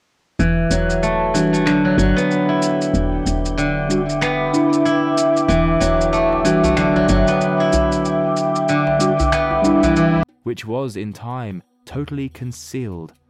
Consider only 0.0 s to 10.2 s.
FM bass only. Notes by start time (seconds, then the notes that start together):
0.39 E1
0.70 E1
1.98 G1
2.94 E1
3.26 E1
5.49 E1
5.81 E1
7.09 G1